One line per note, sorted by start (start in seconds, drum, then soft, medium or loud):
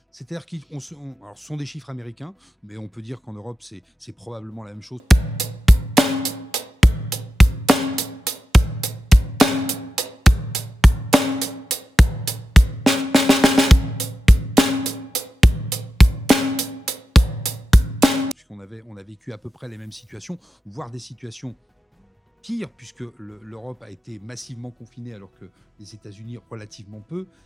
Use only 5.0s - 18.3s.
5.10 kick loud
5.10 closed hi-hat medium
5.40 closed hi-hat medium
5.68 kick medium
5.68 closed hi-hat medium
5.97 snare medium
5.97 closed hi-hat medium
6.25 closed hi-hat medium
6.54 closed hi-hat medium
6.83 kick loud
6.83 closed hi-hat medium
7.12 closed hi-hat medium
7.40 kick medium
7.40 closed hi-hat medium
7.69 snare medium
7.69 closed hi-hat medium
7.98 closed hi-hat medium
8.27 closed hi-hat medium
8.55 kick loud
8.55 closed hi-hat medium
8.83 closed hi-hat medium
9.12 kick medium
9.12 closed hi-hat medium
9.40 snare loud
9.40 closed hi-hat medium
9.69 closed hi-hat medium
9.98 closed hi-hat medium
10.26 kick loud
10.26 closed hi-hat medium
10.55 closed hi-hat medium
10.84 kick medium
10.84 closed hi-hat medium
11.13 snare loud
11.13 closed hi-hat medium
11.42 closed hi-hat medium
11.71 closed hi-hat medium
11.99 kick loud
11.99 closed hi-hat medium
12.27 closed hi-hat medium
12.56 kick medium
12.56 closed hi-hat medium
12.86 snare medium
13.15 snare medium
13.29 snare medium
13.44 snare loud
13.58 snare medium
13.71 kick loud
13.71 closed hi-hat medium
14.00 closed hi-hat soft
14.28 kick medium
14.28 closed hi-hat medium
14.57 snare medium
14.57 closed hi-hat medium
14.86 closed hi-hat medium
15.15 closed hi-hat medium
15.43 kick loud
15.43 closed hi-hat medium
15.72 closed hi-hat medium
16.00 kick medium
16.00 closed hi-hat medium
16.29 snare medium
16.29 closed hi-hat medium
16.59 closed hi-hat medium
16.88 closed hi-hat medium
17.16 kick medium
17.16 closed hi-hat medium
17.46 closed hi-hat medium
17.73 kick medium
17.73 closed hi-hat medium
18.02 snare loud
18.02 closed hi-hat medium